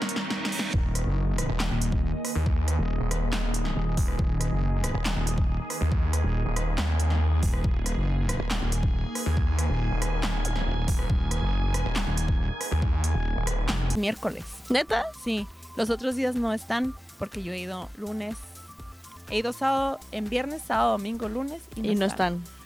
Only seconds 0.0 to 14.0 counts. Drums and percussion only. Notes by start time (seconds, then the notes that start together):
0.02 snare
0.09 closed hi-hat
0.16 snare
0.30 snare
0.45 snare
0.52 open hi-hat
0.59 snare
0.74 kick
0.95 cross-stick, closed hi-hat
1.38 cross-stick, closed hi-hat
1.60 snare, clap
1.81 closed hi-hat
1.92 kick
2.25 cross-stick, open hi-hat
2.46 kick
2.68 cross-stick, closed hi-hat
3.11 cross-stick, closed hi-hat
3.33 cross-stick, snare, clap
3.54 closed hi-hat
3.65 snare
3.97 kick, open hi-hat
4.08 cross-stick
4.19 kick
4.41 cross-stick, closed hi-hat
4.84 cross-stick, closed hi-hat
5.05 snare, clap
5.27 closed hi-hat
5.38 kick
5.70 cross-stick, open hi-hat
5.92 kick
6.13 cross-stick, closed hi-hat
6.56 cross-stick, closed hi-hat
6.78 cross-stick, snare, clap
7.00 closed hi-hat
7.10 snare
7.43 kick, open hi-hat
7.53 cross-stick
7.64 kick
7.86 cross-stick, closed hi-hat
8.29 cross-stick, closed hi-hat
8.51 snare, clap
8.72 closed hi-hat
8.83 kick
9.15 cross-stick, open hi-hat
9.37 kick
9.59 cross-stick, closed hi-hat
10.02 cross-stick, closed hi-hat
10.23 cross-stick, snare, clap
10.45 closed hi-hat
10.56 snare
10.88 kick, open hi-hat
10.99 cross-stick
11.10 kick
11.31 cross-stick, closed hi-hat
11.74 cross-stick, closed hi-hat
11.96 snare, clap
12.17 closed hi-hat
12.28 kick
12.61 cross-stick, open hi-hat
12.82 kick
13.04 closed hi-hat
13.47 cross-stick, closed hi-hat
13.69 cross-stick, snare, clap
13.90 closed hi-hat